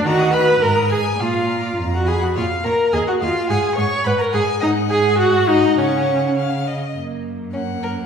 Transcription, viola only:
\new Staff \with { instrumentName = "Viola" } { \time 2/4 \key bes \phrygian \tempo 4 = 104 ges'8 ces''8 bes'8 aes'8 | f'4 r16 ges'16 aes'16 ges'16 | \key fis \major eis'8 ais'8 gis'16 fis'16 eis'8 | gis'8 cis''8 b'16 ais'16 gis'8 |
dis'8 gis'8 fis'8 dis'8 | cis'4 r4 | ais4 ais4 | }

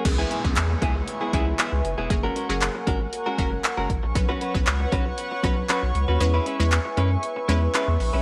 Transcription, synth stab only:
\new Staff \with { instrumentName = "Synth stab" } { \time 4/4 \key cis \dorian \tempo 4 = 117 <e b cis' gis'>8 r16 <e b cis' gis'>4 r8. <e b cis' e'>4 r8 | <fis ais cis' gis'>8 r16 <fis ais cis' gis'>4 r8. <fis ais cis' ais'>4 r8 | <fis b cis' b'>8 r16 <fis b cis' b'>4 r8. <fis b cis' b'>4 r8 | <gis cis' e' b'>8 r16 <gis cis' e' b'>4 r8. <gis cis' e' b'>4 r8 | }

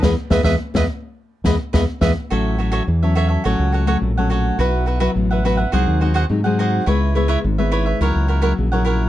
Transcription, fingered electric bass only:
\new Staff \with { instrumentName = "Fingered electric bass" } { \clef bass \time 4/4 \key e \major \tempo 4 = 105 e,16 r16 e,16 e,16 r16 e,16 r4 e,16 r16 e,16 r16 e,16 r16 | a,,4 e,4 a,,16 cis,8. ais,,4 | b,,4 a,,4 bis,,16 dis,8. gis,4 | cis,4 gis,,4 cis,16 cis,8. ais,,4 | }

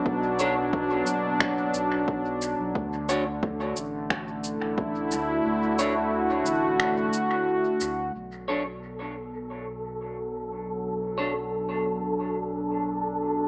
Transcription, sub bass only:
\new Staff \with { instrumentName = "Sub bass" } { \clef bass \time 4/4 \key b \minor \tempo 4 = 89 b,,4. fis,,4 b,,4~ b,,16 b,,16 | d,4. a,,4~ a,,16 a,,8. d,8 | d,4. a,,4 r4 d,8 | b,,1~ |
b,,1 | }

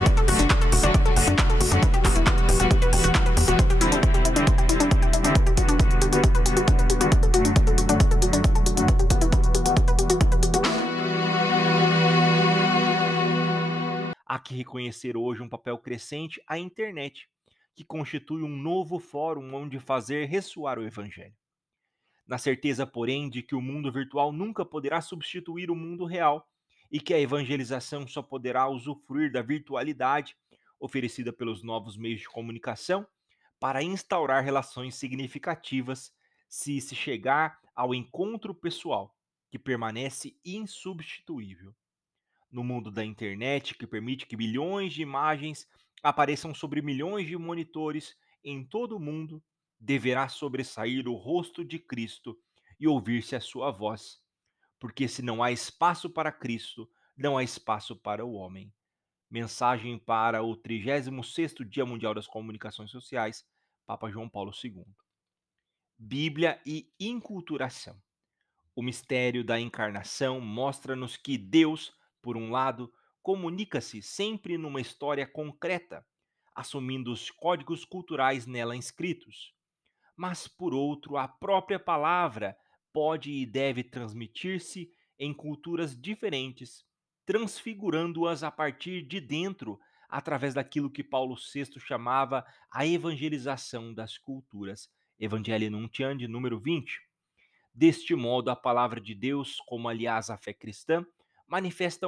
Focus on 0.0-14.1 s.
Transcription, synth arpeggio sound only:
\new Staff \with { instrumentName = "Synth arpeggio sound" } { \time 4/4 \key e \minor \tempo 4 = 136 d''16 a'16 fis'16 d'16 d''16 a'16 fis'16 d'16 d''16 a'16 fis'16 d'16 d''16 a'16 fis'16 d'16 | b'16 g'16 fis'16 e'16 b'16 r16 g'16 fis'16 g'16 b'16 g'16 fis'16 e'16 b'16 g'16 fis'16 | c''16 g'16 e'16 d'16 c''16 g'16 e'16 d'16 c''16 g'16 e'16 d'16 c''16 g'16 e'16 d'16 | b'16 g'16 fis'16 d'16 b'16 r16 g'16 fis'16 g'16 b'16 g'16 fis'16 d'16 b'16 g'16 fis'16 |
d''16 a'16 fis'16 d'16 d''16 a'16 fis'16 d'16 d''16 a'16 fis'16 d'16 d''16 a'16 fis'16 d'16 | b'16 g'16 fis'16 e'16 b'16 r16 g'16 fis'16 g'16 b'16 g'16 fis'16 e'16 b'16 g'16 fis'16 | e'8 r2. r8 | r1 | }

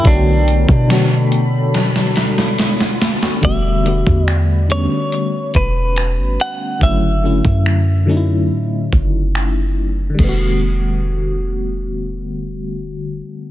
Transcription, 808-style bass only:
\new Staff \with { instrumentName = "808-style bass" } { \clef bass \time 4/4 \key e \dorian \tempo 4 = 71 b,,8. b,2. r16 | e,,8. e,4 r8. e,,8. g,,16 r8 | fis,,8. fis,4~ fis,16 a,8 fis,,4. | e,,1 | }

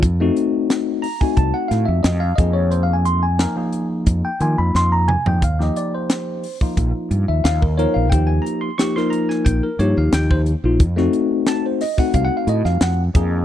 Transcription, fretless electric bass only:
\new Staff \with { instrumentName = "Fretless electric bass" } { \clef bass \time 4/4 \key f \minor \tempo 4 = 89 f,8 r4. c,16 r16 a,16 f,16 f,8 f,8~ | f,4. r8 f,16 r16 ees16 f,16 f,8. f,16 | ees,8 r4. bes,,16 r16 g,16 ees,16 ees,8. bes,,16 | ees,8 r4. bes,,16 r16 g,16 ees,16 ees,8. bes,,16 |
f,8 r4. c,16 r16 a,16 f,16 f,8 f,8 | }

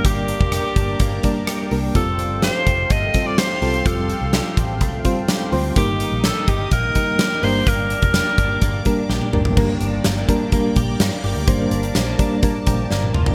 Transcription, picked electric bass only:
\new Staff \with { instrumentName = "Picked electric bass" } { \clef bass \time 4/4 \key g \minor \tempo 4 = 126 g,,8. f,,8 r16 g,,8 g,,8 r4 c,8 | f,,8. g,,8 r16 f,,8 g,,8 r4 c,8 | f,,8. c,8 r16 a,,8 c,8 r4 d,8 | g,,8. bes,,8 r16 g,,8 bes,,8 r4 g,,8 |
g,,8. f,,8 r16 g,,8 g,,8 r8 bes,,16 r16 g,,16 g,,16 | g,,8 g,,8 g,,8 r4 bes,,8 g,16 r16 g,,16 d,16 | g,,8 g,,8 bes,,8 r4 bes,,8 g,,8 f,,8 | }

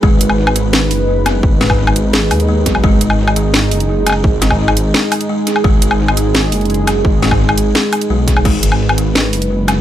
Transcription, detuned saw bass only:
\new Staff \with { instrumentName = "Detuned saw bass" } { \clef bass \time 4/4 \key gis \minor \tempo 4 = 171 gis,,2~ gis,,8 fis,,4. | gis,,2~ gis,,8 dis,4 b,,8 | gis,,2~ gis,,8 fis,,4. | gis,,2 r2 |
gis,,2~ gis,,8 fis,,4. | gis,,2 r4 b,,4 | gis,,2~ gis,,8 fis,,4. | }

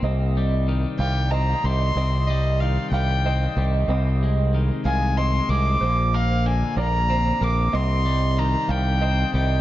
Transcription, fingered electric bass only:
\new Staff \with { instrumentName = "Fingered electric bass" } { \clef bass \time 6/8 \key c \minor \tempo 4. = 62 c,4. c,4 c,8 | c,4. c,4 c,8 | c,4. c,4 c,8 | bes,,4. bes,,4 bes,,8 |
c,4. c,4 c,8 | }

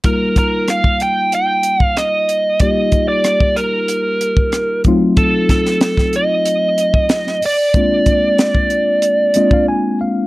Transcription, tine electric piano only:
\new Staff \with { instrumentName = "Tine electric piano" } { \time 4/4 \key ees \major \tempo 4 = 93 << { r1 | r1 | r1 | r2 r8 ees''16 f''16 aes''8 f''8 | } \\ { <g bes ees' f'>1 | <g bes ees' f' g'>2.~ <g bes ees' f' g'>8 <ges a c' ees' f'>8~ | <ges a c' ees' f'>2.~ <ges a c' ees' f'>8 r8 | <aes bes c' d' f'>2~ <aes bes c' d' f'>8 <aes bes c' d' f'>4. | } >> }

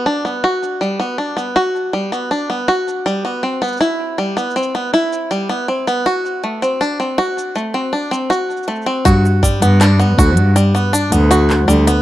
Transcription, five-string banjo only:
\new Staff \with { instrumentName = "Five-string banjo" } { \time 4/4 \key g \major \tempo 4 = 80 d'16 b16 fis'8 g16 b16 d'16 b16 fis'8 g16 b16 d'16 b16 fis'8 | g16 b16 c'16 b16 e'8 g16 b16 c'16 b16 e'8 g16 b16 c'16 b16 | fis'8 a16 c'16 d'16 c'16 fis'8 a16 c'16 d'16 c'16 fis'8 a16 c'16 | fis'8 g16 b16 d'16 b16 fis'8 g16 b16 d'16 b16 fis'8 g16 b16 | }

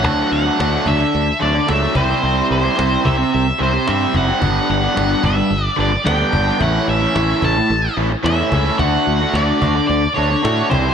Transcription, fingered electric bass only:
\new Staff \with { instrumentName = "Fingered electric bass" } { \clef bass \time 4/4 \key d \major \tempo 4 = 110 d,8 d,8 d,8 d,8 d,8 d,8 cis,8 c,8 | c,8 c,8 c,8 c,8 c,8 c,8 g,8 fis,,8 | g,,8 g,,8 g,,8 g,,8 g,,8 g,,8 d,8 g,,8 | a,,8 a,,8 a,,8 a,,8 a,,8 a,,8 e,8 cis,8 |
d,8 d,8 d,8 d,8 d,8 d,8 a,8 c,8 | }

